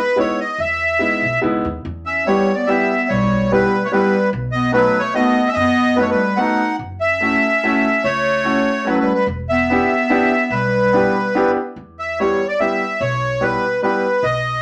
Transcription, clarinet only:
2.05 C#4
2.26 G3
2.55 B3
2.68 B3
3.09 G3
3.51 G3
3.85 A3
3.92 G3
4.54 B3
4.75 F#3
5.02 A3
5.18 B3
5.50 C#4
5.59 B3
6.00 F#3 A3
6.12 G3
6.40 D#4
7.04 C#4
8.05 A3
8.87 F#3
9.02 G3
9.15 G3
9.51 B3
10.51 G3

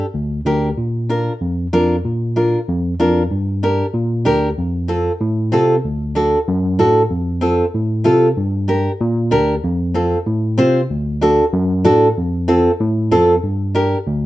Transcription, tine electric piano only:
0.14 D2
0.45 D2
0.78 A#2
1.41 F2
1.73 F2
2.04 A#2
2.68 F2
3.00 F2
3.31 G2
3.94 A#2
4.26 D2
4.58 F2
5.21 A2
5.53 C3
5.85 D2
6.48 F#2
6.79 A2
7.11 F2
7.74 A2
8.06 C3
8.37 G2
9.01 A#2
9.32 D2
9.64 F2
10.26 A2
10.58 C3
10.90 D2
11.53 F#2
11.85 A2
12.17 F2
12.80 A2
13.12 F2
13.43 G2
14.07 D2

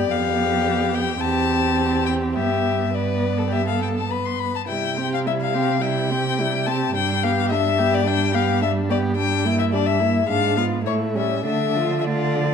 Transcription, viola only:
Already playing: B3
0.12 B3
1.21 C4
2.36 B3
2.93 B3
4.69 G3
4.98 C4
5.26 G3
5.55 C4
5.83 G3
6.11 C4
6.39 G3
6.68 C4
6.96 G3
7.24 B3
7.52 G3
7.80 B3
8.07 G3
8.35 B3
8.63 G3
8.90 B3
9.18 G3
9.45 A#3
9.72 G3
10.01 A#3
10.28 G#3
10.56 B3
10.85 A3
11.15 G3
11.45 A3
11.76 F3
12.07 A3
12.37 F3

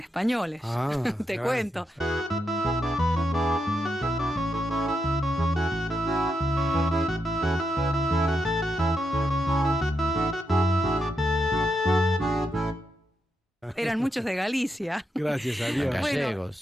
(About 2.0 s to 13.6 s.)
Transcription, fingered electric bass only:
Already playing: E2
2.31 G#2
2.65 B1
2.98 E2
3.67 G#2
4.01 B1
4.36 A1
5.04 C#2
5.38 E2
5.72 A1
6.40 C#2
6.74 E2
7.08 A1
7.42 E2
7.77 C#2
8.11 E2
8.45 A1
8.78 E2
9.13 C#2
9.47 C#2
9.81 D2
10.16 A1
10.50 F#2
10.84 A1
11.18 D2
11.52 A1
11.85 F#2
12.20 A1
12.54 A1

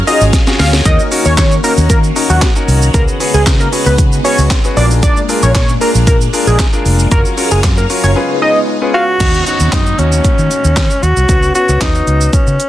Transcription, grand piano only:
0.07 C#4 F4 F#4 G#4
0.47 C#4 F4 F#4 G#4
0.85 C#4 D#4 F#4 A#4
1.11 C#4 D#4 F#4 A#4
1.63 C#4 D#4 F#4 A#4
2.16 C#4 D#4 F#4 A#4
2.56 C#4 D#4 F#4 A#4
2.94 C#4 F#4 G#4 B4
3.20 C#4 F#4 G#4 B4
3.72 C#4 F#4 G#4 B4
4.24 C#4 F#4 G#4 B4
4.64 C#4 F#4 G#4 B4
4.76 D4 F4 G#4 A#4
5.29 D4 F4 G#4 A#4
5.81 D4 F4 G#4 A#4
6.33 D4 F4 G#4 A#4
6.73 D4 F4 G#4 A#4
7.11 C#4 F4 F#4 A#4
7.37 C#4 F4 F#4 A#4
7.89 C#4 F4 F#4 A#4
8.15 C#4 F4 G#4 B4
8.42 C#4 F4 G#4 B4
8.81 C#4 F4 G#4 B4
9.20 C#4 D#4 F#4
9.46 C#4 D#4 F#4
9.98 C#4 D#4 F#4
11.29 B3 C#4 F#4
11.55 B3 C#4 F#4
11.69 B3 C#4 F#4

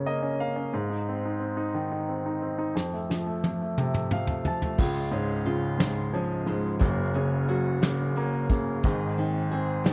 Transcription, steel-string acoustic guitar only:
4.78 G#3 F4
5.12 C#4
5.46 F4
5.80 G#3
6.14 C#4
6.47 G#3
6.80 A#3 F#4
7.14 C#4
7.48 F#4
7.81 A#3
8.16 C#4
8.50 A#3
8.83 D#3 G#4
9.17 C4
9.51 G#4
9.84 G#3

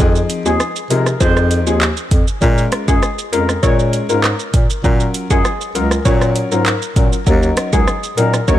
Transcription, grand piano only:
0.00 F3 C4 D#4 G#4
0.45 F3 C4 D#4 G#4
0.90 F3 C4 D#4 G#4
1.20 F3 C4 D#4 G#4
1.67 F3 C4 D#4 G#4
2.41 G#3 C#4 F4 A#4
2.88 G#3 C#4 F4 A#4
3.33 G#3 C#4 F4 A#4
3.63 G#3 C#4 F4 A#4
4.09 G#3 C#4 F4 A#4
4.84 F#3 C#4 F4 A#4
5.30 F#3 C#4 F4 A#4
5.75 F#3 C#4 F4 A#4
6.05 F#3 C#4 F4 A#4
6.52 F#3 C#4 F4 A#4
6.96 F#3 C#4 F4 A#4
7.26 F#3 C#4 D#4 A#4
7.73 F#3 C#4 D#4 A#4
8.17 F#3 C#4 D#4 A#4
8.48 F#3 C#4 D#4 A#4

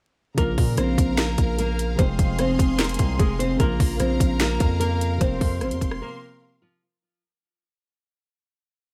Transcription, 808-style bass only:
0.38 A#1
0.58 A#2
0.78 A#1
0.98 A#1
1.38 A#1
1.99 F1
2.19 F1
2.59 F1
2.99 C2
3.19 F1
3.60 A#1
3.80 A#1
4.00 A#1
4.20 A#1
4.60 F2
5.21 F1
5.41 F2
5.61 G#1
5.71 F2
5.81 F1

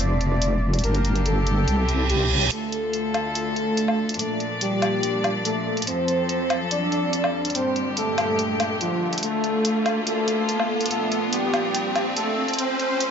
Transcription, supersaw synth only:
0.00 D5
0.84 A#4
1.26 A4
2.10 G4
2.52 A3 A4
3.35 A3 A4
4.19 A3 A4
4.61 G3 G4
5.45 A3 A4
5.87 C4 C5
6.71 D4 D5
7.55 C4 C5
7.97 A3 A4
8.81 F3 F4
9.23 A3 A4
10.07 A3 A4
10.91 A3 A4
11.33 G3 G4
12.17 A3 A4
12.58 C4 C5

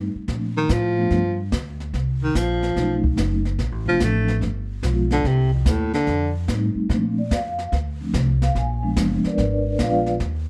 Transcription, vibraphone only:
0.29 F3 A3 C4 D4
0.98 F3 A3 B3 D4
2.77 F#3 A3 C#4 D#4
3.87 F3 A3 C4 D4
4.84 F3 G#3 B3 F4
6.49 G3 A3 C4 D#4
6.90 F3 A3 C4 D4
7.18 D5
7.33 F5
8.01 F3 A3 C4 D4
8.43 F5
8.58 G#5
8.83 F3 G#3 B3 D4
9.27 D4 A#4 B4 D5
9.79 F3 G#3 B3 D4 D5 F5
9.83 F4 B4

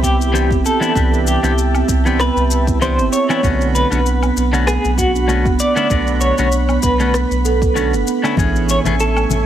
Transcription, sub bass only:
Already playing: C2
0.51 G1
0.96 C2
1.43 C2
1.88 C2
2.36 C2
2.98 G1
3.43 B1
3.91 B1
4.37 B1
4.85 B1
5.45 F#1
5.90 B1
6.38 B1
6.83 B1
7.31 B1
7.93 F#1
8.37 A1
8.85 A1
9.31 A1

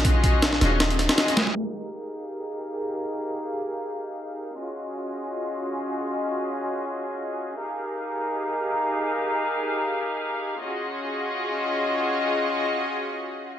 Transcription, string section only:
0.05 C#4 F4 F#4 G#4 D#5
0.61 C#4 F4 F#4 G#4 D#5
1.09 C#4 F4 F#4 G#4 D#5
1.56 D#4 G4 G#4 A#4 F5
4.58 C#4 F4 F#4 G#4 D#5
7.59 D#4 G4 G#4 A#4 F5
10.61 C#4 F4 F#4 G#4 D#5

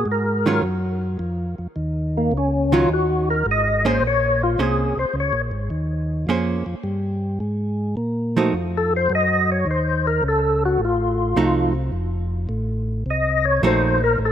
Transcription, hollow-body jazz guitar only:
0.46 D#3 F#3 C#4 F4
2.72 D#3 F#3 C#4 F4
3.85 A#3 C#4 G#4 C5
4.59 A#3 C#4 G#4 C5
6.29 A#3 C#4 G#4 C5
8.37 F3 A3 D#4 F#4
11.36 F3 A3 D#4 F#4
13.63 F3 A3 D#4 F#4

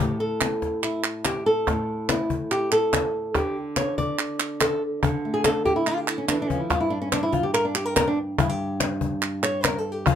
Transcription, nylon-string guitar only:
0.00 A2 G4
0.20 A4
0.84 E4
1.25 G4
1.46 A4
1.68 A2
2.10 E4
2.51 G4
2.72 A4
3.35 D3 G4
3.77 C#5
3.98 D5
4.61 A4
5.03 D3
5.25 A3
5.34 G#4
5.45 A4
5.65 G4
5.76 E4
5.87 F4
5.97 G4
6.08 E4
6.18 C#4
6.28 E3 D4
6.35 E4
6.42 D4
6.48 F3 C#4
6.59 E4
6.70 G2 F4
6.80 E4
6.90 D4
7.02 C#4
7.12 D4
7.23 E4
7.32 F4
7.43 G4
7.54 A#4
7.65 D4
7.75 G4
7.85 A#4
7.96 A#4
8.07 D4
8.39 G2 E4
8.49 G4
9.43 C#5
9.64 A#4
9.78 A4
9.92 G4
10.07 F3 F4

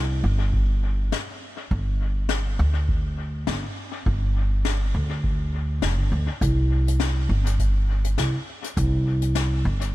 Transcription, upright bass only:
Already playing: C2
0.24 G1
1.71 G1
2.59 D2
3.47 G1
4.06 G1
4.95 D2
5.83 F1
5.99 G1
6.12 D2
6.41 C2
7.29 G1
8.18 C2
8.77 C2
9.65 G1

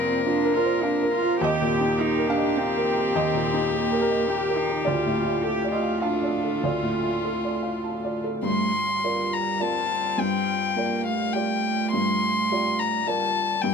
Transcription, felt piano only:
Already playing: F2 C3 D5
0.08 C4
0.26 F4
0.45 A#4
0.57 A#4
0.64 C5
0.83 F5
1.03 A#4
1.22 F4
1.41 D#2 D#5
1.62 A#2
1.81 D#4
1.99 G4
2.18 A#4
2.30 F5
2.37 D#5
2.58 G5
2.78 A#4
2.96 G4
3.15 D#2 D#5
3.34 A#2
3.54 D#4
3.74 G4
3.93 A#4
4.01 A#4
4.10 D#5
4.30 G5
4.49 A#4
4.68 G4
4.85 D2 D5
5.06 A2
5.25 F4
5.44 A4
5.64 D5
5.72 D#5
5.82 F5
6.02 F5 A5
6.23 D5
6.44 A4
6.63 D2 D5
6.83 A2
7.04 F4
7.24 A4
7.45 D5
7.63 F5
7.84 A5
8.04 D5
8.24 A4
8.42 G2
9.04 F4 A#4 D5
9.60 F4 A#4 D5
10.18 G2
10.77 F4 A#4 D5
11.35 F4 G4 D5
11.93 G2
12.52 F4 G4 D5
13.07 F4 A#4 D5
13.63 G2

